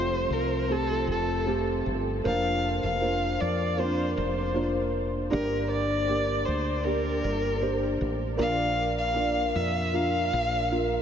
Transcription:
Already playing: F1 F3 A3 C4 F4 C5
0.30 C2 A#4
0.69 A3 C4 F4 G4 A4
1.07 F1 A4
1.46 A3 C4 F4 G4
1.86 G1
2.24 F1 A#3 D4 F4 C5 F5
2.83 F1 F5
3.00 A#3 D4 F4 C5
3.41 F2 D5
3.77 A#3 C4 F4 C5
3.84 D4
4.16 F1 C5
4.54 A#3 D4 F4 C5
5.30 G1 G2 A#3 D4 G4 A#4 D5
5.71 D5
6.07 A#3 D4 G4 D5
6.46 D2 C5
6.84 A#3 D4 G4 A#4 D5
7.24 G1
7.60 A#3 D4 G4 C5
8.01 A1
8.37 A#1 A#2 A#3 D4 F4 D5
8.42 F5
8.98 F5
9.14 A#3 D4 F4 D5
9.55 F2 E5
9.93 A#3 D4 F4 A#4 F5
10.33 A#1
10.71 A#3 D4 F4 A#4

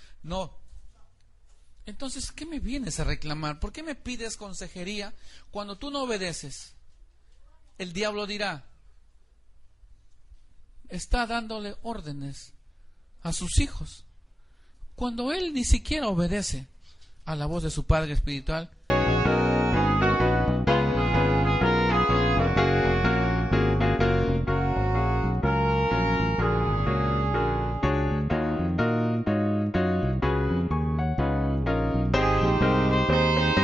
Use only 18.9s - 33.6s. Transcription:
Already playing: B1 B2 B3 C#4 D#4 F#4 G#4 C#5
19.06 A#1
19.25 B1 B3 C#4 D#4 F#4 A#4
19.72 G#1 B3 C#4 D#4 F#4 G#4 B4
20.00 B3 C#4 D#4 F#4 A#4
20.20 A#1 B3 C#4 D#4 F#4 B4
20.48 B1
20.67 C#2 C#3 G#3 B3 C#4 F4 G#4 B4
20.95 A#1 B3 F4 G#4
21.14 G#1 B3 C#4 F4 G#4 B4
21.44 G#4
21.61 B1 B3 C#4 F4 G#4 A#4
21.89 B3 C#4 F4 G#4 B4
22.09 A#1 B3 C#4 F4 G#4 C#5
22.37 F1 A#3 C#4 F#4
22.56 F#1 A#3 C#4 F#4 G#4 F5
22.84 F1
23.04 A#1 A#3 C#4 F#4 A#4 F5
23.51 G#1 A#3 C#4 F4 F#4 G#4
23.80 A#3 C#4 F4 F#4 G#4
23.99 F#1 A#3 C#4 F4 F#4 A#4
24.28 F1
24.47 F#1 A#3 C#4 F#4 A#4 F5
24.76 G#1
24.95 A#1 C#4 F#4 G#4 F5
25.24 B1
25.42 C#2 F#3 C#4 F4 A#4
25.91 A#1 F#3 C#4 F4 A#4
26.20 A1
26.38 A#1 A#2 D3 C#4 D4 F#4 G#4 A#4
26.67 G#1
26.86 C#2 A#3 F#4 G#4 C#5
27.34 A#1 D3 F#4 G#4 A#4
27.83 C#2 D4 F#4 G#4 C#5
28.11 D2
28.30 D#2 D#3 D#4 F4 F#4 C#5
28.59 F2
28.78 A#2 D#4 F4 F#4 A#4
29.26 G#2 D#4 F4 F#4 C#5
29.74 F#2 D#4 F4 F#4 C#5
30.03 C2
30.22 C#2 C#3 C#4 F#4 G#4 B4
30.51 F2
30.71 D#2 G#5 C#6
30.99 C#5 F#5
31.18 C#2 C#3 C#4 D#4 F4 B4
31.65 A#1 C#4 D#4 F4 A#4
31.94 B1
32.14 G#1 G#2 C4 D#4 G4 G#4 C5
32.41 A#1 D#4 G4 C5
32.61 C2 G#3 C4 D#4 G4 A#4
32.90 C5
33.08 D#2 C4 D#4 G4 G#4 C5
33.36 C4 D#4 G4 G#4 C5
33.57 G2 C4 D#4 G4 C5 D#5

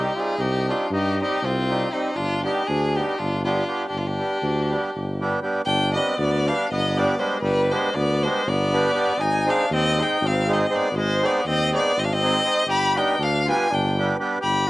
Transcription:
Already playing: C2 G3 C4 D#4 G4
0.15 G3 C4 D#4 F4 G4
0.20 G#4
0.38 C2 D#4 G4
0.67 G3 C4 D4 D#4 F4 G4
0.91 G2 D#4 G4
1.20 G3 C4 D#4 G4
1.43 C2 C4 F4
1.69 G3 C4 D#4 G4
1.92 G3 C4 D#4 G4
2.15 G1 D4 F4
2.43 G3 B3 D4 D#4 G4
2.67 D2 D4 G#4
2.96 G3 B3 D4 D#4 G4
3.18 G1 D4 F4
3.44 G3 B3 D4 F4 G4
3.67 G3 B3 D4 G4
3.89 G1 D4 G4
3.97 D4 F4
4.07 D4 G4
4.17 G3 B3 D4 G4
4.42 D2
4.70 G3 B3 D4 G4
4.95 G1
5.20 G3 B3 D4 G4
5.42 G3 B3 D4 G4
5.65 G1 D4 G5
5.93 G3 B3 D4 G4 B4 D#5
5.97 C4
6.18 D2 B3 D5
6.47 G3 B3 D4 G4 B4 F5
6.71 G1 B3 D#5
6.96 G3 B3 D4 G4 B4 D5
7.18 G3 G#3 B3 D4 G4 B4 C5
7.41 G1 G3 B4
7.70 G3 G#3 B3 D4 G4 B4 C5
7.94 D2 B3 D5
8.23 G3 G#3 B3 D4 G4 B4 C5
8.46 G1 B3 D5
8.73 G3 B3 D4 G4 B4
8.94 G3 B3 D4 G4 B4
9.18 G#1 D#4 G#5
9.45 G#3 C4 D#4 G#4 C5
9.50 D4 F5
9.70 D#2 C4 D#5
9.97 G#3 C4 D#4 G#4 C5
10.02 G5
10.21 G#1
10.26 C4 F5
10.48 G#3 C4 D#4 G#4 C5
10.53 D#5
10.70 G#3 C4 D#4 G#4 C5
10.74 B3 D5
10.92 G#1
10.97 G#3 C5
11.21 G#3 C4 D#4 G#4 C5
11.25 B3 D5
11.44 D#2 C4 D#5
11.72 G#3 C4 D#4 G#4 C5 D5
11.77 B3
11.97 G#1 C4 D#5
12.04 D4 F5
12.13 C4 D#5
12.22 G#3 C4 D#4 G#4 C5
12.44 G#3 C4 D#4 G#4 C5
12.66 G1 G4
12.71 B5
12.96 G3 B3 D4 D#4 G4 B4 G5
13.18 D2 D4
13.23 F5
13.45 G3 B3 D4 F4 G4 B4
13.50 G#5
13.71 G1 D4 G5
13.97 G3 B3 D4 G4 B4
14.19 G3 B3 D4 G4 B4
14.42 G1 G4 B5

